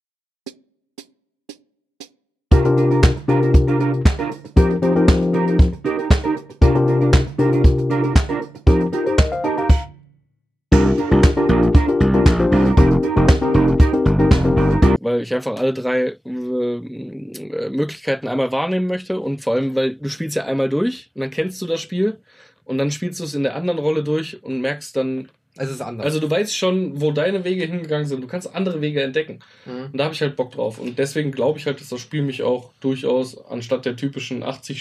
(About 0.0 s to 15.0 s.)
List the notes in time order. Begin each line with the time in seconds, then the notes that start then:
0.46 closed hi-hat
0.98 closed hi-hat
1.49 closed hi-hat
2.00 closed hi-hat
2.51 C3 D4 F4 G4 A#4, kick, closed hi-hat
2.65 C3 D4 F4 G4 A#4, closed hi-hat
2.77 D4 F4 A#4, closed hi-hat
2.90 D4 F4 A#4, closed hi-hat
3.03 muted clean electric guitar stroke, kick, snare, clap
3.16 muted clean electric guitar stroke, closed hi-hat
3.28 C3 D4 F4 G4 A#4, closed hi-hat
3.42 D4 F4 A#4, closed hi-hat
3.54 muted clean electric guitar stroke, kick, closed hi-hat
3.68 D4 F4 A#4, closed hi-hat
3.79 D4 F4 A#4, closed hi-hat
3.93 muted clean electric guitar stroke, closed hi-hat
4.05 muted clean electric guitar stroke, kick, snare, clap
4.18 D4 F4 A#4, closed hi-hat
4.31 muted clean electric guitar stroke, closed hi-hat
4.45 muted clean electric guitar stroke, closed hi-hat
4.56 F3 C4 D#4 G4 A#4, kick, closed hi-hat
4.70 closed hi-hat
4.82 F3 C4 D#4 G4 A#4 C5, closed hi-hat
4.95 F3 C4 D#4 G4 A#4, closed hi-hat
5.08 muted clean electric guitar stroke, kick, snare, clap
5.21 muted clean electric guitar stroke, closed hi-hat
5.33 D#4 G4 A#4, closed hi-hat
5.47 D#4 G4 A#4, closed hi-hat
5.59 muted clean electric guitar stroke, kick, closed hi-hat
5.73 muted clean electric guitar stroke, closed hi-hat
5.84 D#4 G4 A#4, closed hi-hat
5.98 D#4 G4 A#4, closed hi-hat
6.10 muted clean electric guitar stroke, kick, snare, clap
6.24 D#4 G4 A#4, closed hi-hat
6.36 muted clean electric guitar stroke, closed hi-hat
6.50 muted clean electric guitar stroke, closed hi-hat
6.61 C3 D4 F4 G4 A#4, kick, closed hi-hat
6.75 C3 D4 F4 G4 A#4, closed hi-hat
6.87 D4 F4 A#4, closed hi-hat
7.01 D4 F4 A#4, closed hi-hat
7.13 muted clean electric guitar stroke, kick, snare, clap
7.27 muted clean electric guitar stroke, closed hi-hat
7.38 C3 D4 D#4 F4 G4 A#4, closed hi-hat
7.45 F4
7.52 D4 F4 A#4, closed hi-hat
7.64 muted clean electric guitar stroke, kick, closed hi-hat
7.78 muted clean electric guitar stroke, closed hi-hat
7.90 D4 F4 A#4, closed hi-hat
8.03 D4 F4 A#4, closed hi-hat
8.16 muted clean electric guitar stroke, kick, snare, clap
8.29 D4 F4 A#4, closed hi-hat
8.41 muted clean electric guitar stroke, closed hi-hat
8.55 muted clean electric guitar stroke, closed hi-hat
8.67 F3 C4 D#4 G4 A#4, kick, closed hi-hat
8.80 closed hi-hat
8.92 D#4 F4 G4 A#4, closed hi-hat
9.06 D#4 G4 A#4 C5, closed hi-hat
9.18 A#4 D#5, muted clean electric guitar stroke, kick, snare, clap
9.32 C5 F5, muted clean electric guitar stroke, closed hi-hat
9.44 D#4 G4 A#4 D#5 A5, closed hi-hat
9.57 D#4 G4 A#4 F5 A#5, closed hi-hat
9.69 kick, crash
10.72 C2 D4 F4 G4 A#4, kick, crash
10.85 muted clean electric guitar stroke, closed hi-hat
10.98 D4 F4 A#4, closed hi-hat
11.11 C2 D4 F4 G4 A#4, closed hi-hat
11.23 kick, snare, clap
11.37 D4 F4 G4 A#4, closed hi-hat
11.49 A#1 D4 F4 A#4, closed hi-hat
11.62 muted clean electric guitar stroke, closed hi-hat
11.74 D4 F4 A#4, kick, closed hi-hat
11.88 D4 F4 G4 A#4, muted clean electric guitar stroke, closed hi-hat
12.00 C2, muted clean electric guitar stroke, closed hi-hat
12.14 D4 F4 G4 A#4, closed hi-hat
12.26 A#1, muted clean electric guitar stroke, kick, snare, clap
12.39 D4 F4 G4 C5, muted clean electric guitar stroke, closed hi-hat
12.51 C2 D4 F4 A#4, open hi-hat
12.65 D4 F4 A#4, closed hi-hat
12.77 F1 C4 D#4 G4 A#4, kick, closed hi-hat
12.90 muted clean electric guitar stroke, closed hi-hat
13.03 D#4 G4 A#4, closed hi-hat
13.16 F1 C4 D#4 G4 A#4, closed hi-hat
13.28 muted clean electric guitar stroke, kick, snare, clap
13.42 C4 D#4 G4 A#4, closed hi-hat
13.54 F1 D#4 G4 A#4, closed hi-hat
13.68 muted clean electric guitar stroke, closed hi-hat
13.80 D#4 G4 A#4, kick, closed hi-hat
13.93 C4 D#4 G4 A#4, muted clean electric guitar stroke, closed hi-hat
14.05 G1, muted clean electric guitar stroke, closed hi-hat
14.19 C4 D#4 G4 A#4, closed hi-hat
14.31 F1, muted clean electric guitar stroke, kick, snare, clap
14.44 C4 D#4 G4 A#4, muted clean electric guitar stroke, closed hi-hat
14.56 G1 D#4 G4 A#4, open hi-hat
14.70 D#4 G4 A#4, closed hi-hat
14.82 C2 D4 F4 G4 A#4, kick, closed hi-hat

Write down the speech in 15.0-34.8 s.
Weil ich einfach alle drei äh, Möglichkeiten einmal wahrnehmen möchte und vor allem, weil du spielst ja einmal durch und dann kennst du das Spiel und dann spielst du es in der anderen Rolle durch und merkst dann. Es ist anders. Also du weißt schon, wo deine Wege hingegangen sind. Du kannst andere Wege entdecken. Mhm. Und da habe ich halt Bock drauf. Und deswegen glaube ich halt, dass das Spiel mich auch durchaus anstatt der typischen 80